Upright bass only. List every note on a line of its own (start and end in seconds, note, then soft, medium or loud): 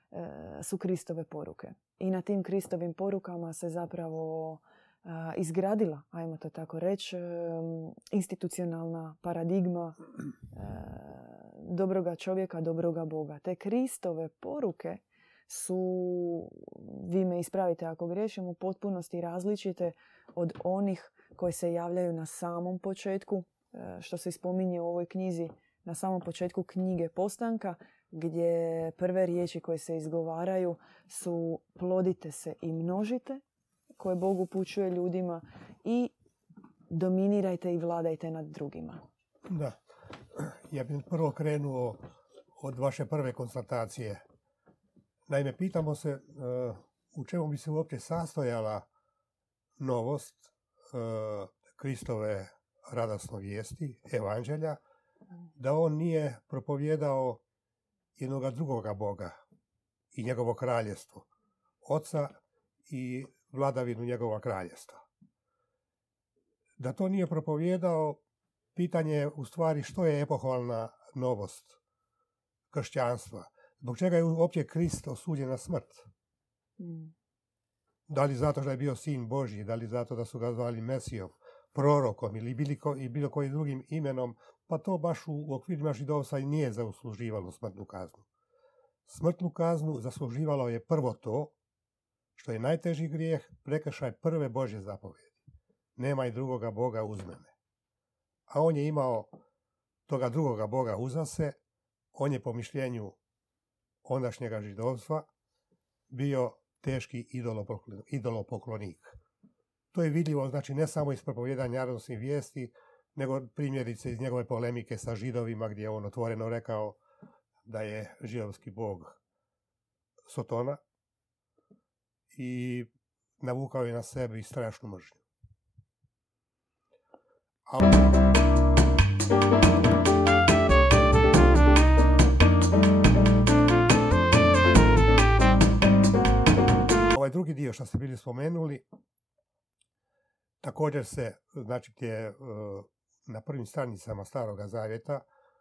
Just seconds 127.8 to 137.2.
127.92 128.93 C2 medium
128.99 129.59 G2 medium
129.63 130.63 F2 medium
130.69 131.29 C2 medium
131.33 132.34 C2 medium
132.40 133.00 F2 medium
133.04 134.05 A#1 medium
134.11 134.71 F2 medium
134.75 135.76 A1 medium
135.82 136.22 G#1 medium
136.25 136.45 G#1 medium
136.46 137.16 G1 medium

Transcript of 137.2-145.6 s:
ovaj drugi dio što ste bili spomenuli, također se, znači gdje e, na prvim stranicama Staroga Zavjeta,